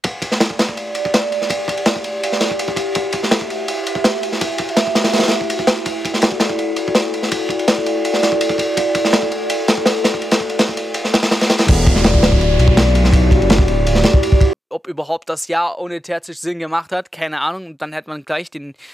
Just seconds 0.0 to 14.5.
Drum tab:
CC |--------------------------------|--------------------------------|--------------------------------|--------------------------------|
RD |x---x---x---x---x---x---x---x---|x---x-x-x---x---x---x---x---x---|x---x---x---x---x---x---x---x---|x---x-x-x---x-x-xxxxx---x---x-x-|
SD |------o-o---o-----------o-----o-|--------o---------o-o-----------|------o-o---------------o-----o-|--------o---o-o-ooooo-------o---|
BD |o---o-----o---o-------o---------|o---o-----o-----------o---o-o---|o---o-----o-----------o---------|o---o-----o-----------o---o-----|

CC |--------------------------------|--------------------------------|--------------------------------|--------------------------------|
RD |x---x---x---x---x---x---x---x---|x---x-x-x---x---x---x---x---x---|x---x---x---x---x---x---x---x---|x-x---x-x---x---x---x-x-x-x-x-x-|
SD |------o-o---o-----------o-----o-|--------o---------o-o-----------|------o-o-----------o---o---o---|--o-----o---------o-o-o-o-o-o-o-|
BD |o---o-----o---o-------o---------|o---o-----o-----------o---o-o---|o---o-----o-----------o-------o-|----o-----o---------------------|

CC |x-------------------------------|--------------------------------|
RD |x---x---x---x---x---x---x---x---|x---x-x-x---x---x---x---x---x---|
SD |------o-o---o-----------o-----o-|--------o---------o-o-----------|
BD |o---o-----o---o-------o---------|o---o-----o-----------o---o-o---|